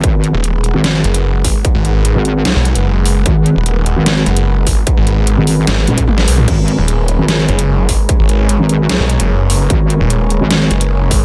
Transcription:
<<
  \new Staff \with { instrumentName = "Supersaw synth" } { \time 4/4 \key gis \minor \tempo 4 = 149 << { fis''1~ | fis''1~ | fis''1~ | fis''1 |
cis''1~ | cis''1~ | cis''1 | } \\ { <gis gis' ais' b'>1~ | <gis gis' ais' b'>1~ | <gis gis' ais' b'>1~ | <gis gis' ais' b'>1~ |
<gis gis' ais' b'>1~ | <gis gis' ais' b'>1~ | <gis gis' ais' b'>1 | } >> }
  \new Staff \with { instrumentName = "Detuned saw bass" } { \clef bass \time 4/4 \key gis \minor r8. dis,,4 r8. fis,,4 gis,,16 r16 | r16 gis,,4 r4 b,,8 fis,,4~ fis,,16 | r8. dis,,4 r8. fis,,4 gis,,16 r16 | r16 gis,,4 r8. gis,,8 r8 gis,,8 b,,8 |
r8. dis,,4 r8. fis,,4 gis,,16 r16 | r16 gis,,4 r4 b,,8 fis,,4~ fis,,16 | r8. dis,,4 r8. fis,,4 gis,,16 r16 | }
  \new Staff \with { instrumentName = "Wobble bass" } { \clef bass \time 4/4 \key gis \minor gis,,8. r4 gis,,8. r4. | r4 r16 gis,,8. b,,16 r4. r16 | gis,,8. r4 gis,,8. r4. | r4 r16 gis,,8. r8 dis,,8 r4 |
gis,,8. r4 gis,,8. r4. | r4 r16 gis,,8. b,,16 r4. r16 | gis,,8. r4 gis,,8. r4. | }
  \new DrumStaff \with { instrumentName = "Drums" } \drummode { \time 4/4 <hh bd>8 hh8 hh8 hh8 <hh sn>8 hh16 hh16 r8 <hho bd>8 | <hh bd>8 hh8 hh8 hh8 <hh sn>8 hh16 hh16 r8 hho8 | <hh bd>8 hh8 hh8 hh8 <hh sn>8 hh16 hh16 r8 <hho bd>8 | <hh bd>8 hh8 hh8 hho8 <hh sn>8 hh16 <hh bd>16 tommh16 sn16 hho16 toml16 |
<cymc hh bd>8 hh8 hh8 hh8 <hh sn>8 hh16 hh16 r8 <hho bd>8 | <hh bd>8 hh8 hh8 hh8 <hh sn>8 hh16 hh16 r8 hho8 | <hh bd>8 hh8 hh8 hh8 <hh sn>8 hh16 hh16 r8 <hho bd>8 | }
>>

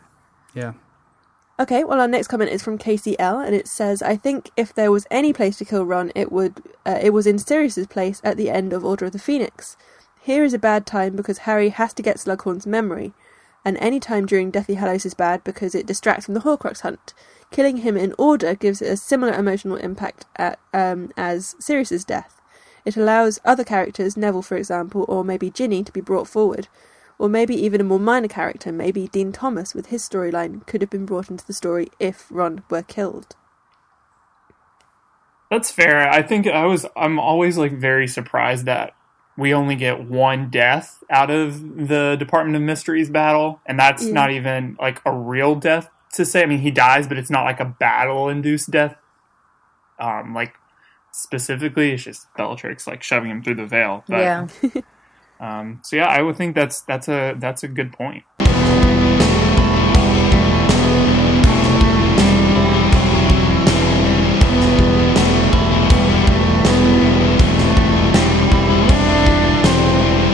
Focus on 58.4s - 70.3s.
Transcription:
<<
  \new Staff \with { instrumentName = "Distorted electric guitar" } { \time 4/4 \key e \minor \tempo 4 = 80 <e g b e'>8. <g b e'>16 <e g b e'>8. <g b e'>8 <g b e'>16 <e g b e'>8 <e g b e'>8 <e g b e'>16 <g b e'>16 | <e g c' e'>8. <g c' e'>16 <e g c' e'>8. <g c' e'>8 <g c' e'>16 <e g c' e'>8 <e g c' e'>8 <e g c' e'>16 <g c' e'>16 | <e g b e'>8. <g b e'>16 <e g b e'>8. <g b e'>8 <g b e'>16 <e g b e'>8 <e g b e'>8 <e g b e'>16 <g b e'>16 | <e g c' e'>8. <g c' e'>16 <e g c' e'>8. <g c' e'>8 <g c' e'>16 <e g c' e'>8 <e g c' e'>8 <e g c' e'>16 <g c' e'>16 | }
  \new Staff \with { instrumentName = "Distorted electric guitar" } { \time 4/4 \key e \minor <e g b e'>8 <e g b e'>16 <g b e'>16 <e g b e'>16 <g b e'>16 <e g b e'>8. <g b e'>16 <e g b e'>16 <g b e'>16 <e g b e'>8 <e g b e'>16 <g b e'>16 | <e g c' e'>8 <e g c' e'>16 <g c' e'>16 <e g c' e'>16 <g c' e'>16 <e g c' e'>8. <g c' e'>16 <e g c' e'>16 <g c' e'>16 <e g c' e'>8 <e g c' e'>16 <g c' e'>16 | <e g b e'>8 <e g b e'>16 <g b e'>16 <e g b e'>16 <g b e'>16 <e g b e'>8. <g b e'>16 <e g b e'>16 <g b e'>16 <e g b e'>8 <e g b e'>16 <g b e'>16 | <e g c' e'>8 <e g c' e'>16 <g c' e'>16 <e g c' e'>16 <g c' e'>16 <e g c' e'>8. <g c' e'>16 <e g c' e'>16 <g c' e'>16 <e g c' e'>8 <e g c' e'>16 <g c' e'>16 | }
  \new Staff \with { instrumentName = "Cello" } { \time 4/4 \key e \minor b4 a4 g8 a8 b8. r16 | a4 g4 fis4 e8. r16 | b4 a4 g8 a8 b8. r16 | a4 g4 d'4 c'8. r16 | }
  \new Staff \with { instrumentName = "Clean electric guitar" } { \clef bass \time 4/4 \key e \minor e,8 g8 b8 e'8 b8 g8 e8 g8 | e8 g8 c'8 e'8 c'4 e8 g8 | e,8 g8 b8 e'8 b8 g8 e8 g8 | e8 g8 c'8 e'8 c'8 g8 e8 g8 | }
  \new Staff \with { instrumentName = "Fingered electric bass" } { \clef bass \time 4/4 \key e \minor e,,8 e,,8 e,,8 e,,8 e,,8 e,,8 e,,8 e,,8 | e,,8 e,,8 e,,8 e,,8 e,,4 e,,4 | e,,8 e,,8 e,,8 e,,8 e,,8 e,,8 e,,8 e,,8 | e,,8 e,,8 e,,8 e,,8 e,,4 e,,4 | }
  \new DrumStaff \with { instrumentName = "Drums" } \drummode { \time 4/4 <cymc bd>16 sn16 bd8 <cymc sn>8 bd8 <cymc bd>8 bd8 <cymc sn>4 | <cymc bd>16 sn16 bd8 <cymc sn>4 <cymc bd>8 bd8 <cymc sn>4 | <cymc bd>16 sn16 bd8 <cymc sn>8 bd8 <cymc bd>8 bd8 <cymc sn>4 | <cymc bd>16 sn16 bd8 <cymc sn>8 bd8 <cymc bd>8 bd8 <cymc sn>4 | }
>>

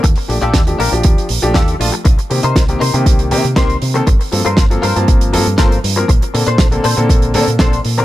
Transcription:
<<
  \new Staff \with { instrumentName = "Clean electric guitar" } { \time 4/4 \key c \dorian \tempo 4 = 119 r8. <d' f' g' a'>16 r8 <d' f' g' bes'>16 r4 r16 <d' f' g' a'>8 r8 | r8. <ees' bes' c''>16 r8 <ees' bes' c''>16 r4 r16 <ees' bes' c''>8 r8 | r8. <f' a' bes' c''>16 r8 <f' a' bes' c''>16 r4 r16 <f' a' bes' c''>8 r8 | r8. <d' a' c''>16 r8 <d' a' c''>16 r4 r16 <d' a' c''>8 r8 | }
  \new Staff \with { instrumentName = "Grand piano" } { \time 4/4 \key c \dorian r8 <f a d' g'>16 r8 <f a d' g'>16 r16 <f d' g'>8. r16 <f a d' g'>16 r8 <f a d' f'>16 r16 | r8 <ees bes c' g'>16 r8 <ees bes c' g'>16 r16 <ees bes c' g'>8. <ees bes c' g'>16 r16 <ees bes c' g'>16 r8 <ees bes c' a'>16 | r8 <f bes c' a'>16 r8 <f bes c' a'>16 r16 <f bes c' a''>8. <f bes c' a'>16 r16 <f bes c' a'>16 r8 <f bes c' bes'>16 | r8 <d bes c' a'>16 r8 <d bes c' a'>16 r16 <d bes c' a'>8. <d bes c' a'>16 r16 <d bes c' a'>16 r8 <d bes c' bes'>16 | }
  \new Staff \with { instrumentName = "Fingered electric bass" } { \clef bass \time 4/4 \key c \dorian ees,16 r16 bes,,16 bes,,16 r8 bes,,16 bes,,16 ees,16 r16 bes,,16 bes,,16 ees,16 r16 bes,,16 r16 | c,16 r16 c16 c16 c,16 r16 c16 c16 c,8 c16 c16 c,16 r16 c16 r16 | g,,16 r16 g,16 g,16 g,,16 r16 g,16 g,16 g,,8 g,16 g,16 g,,16 r16 g,16 r16 | bes,,16 r16 bes,16 bes,16 bes,,16 r16 bes,16 bes,16 bes,,8 bes,16 bes,16 bes,,16 r16 bes,16 r16 | }
  \new DrumStaff \with { instrumentName = "Drums" } \drummode { \time 4/4 <hh bd>16 hho16 hho16 hh16 <hh bd sn>16 hh16 hho16 hh16 <hh bd>16 hh16 hho16 hh16 <hh bd sn>16 hh16 hho16 hh16 | <hh bd>16 hh16 hho16 hh16 <hh bd sn>16 hh16 hho16 hh16 <hh bd>16 hh16 hho16 hh16 <hh bd sn>16 hh16 hho16 hh16 | <hh bd>16 hho16 hho16 hh16 <hh bd sn>16 hh16 hho16 hh16 <hh bd>16 hh16 hho16 hh16 <hh bd sn>16 hh16 hho16 hh16 | <hh bd>16 hh16 hho16 hh16 <hh bd sn>16 hh16 hho16 hh16 <hh bd>16 hh16 hho16 hh16 <hh bd sn>16 hh16 hho16 hh16 | }
>>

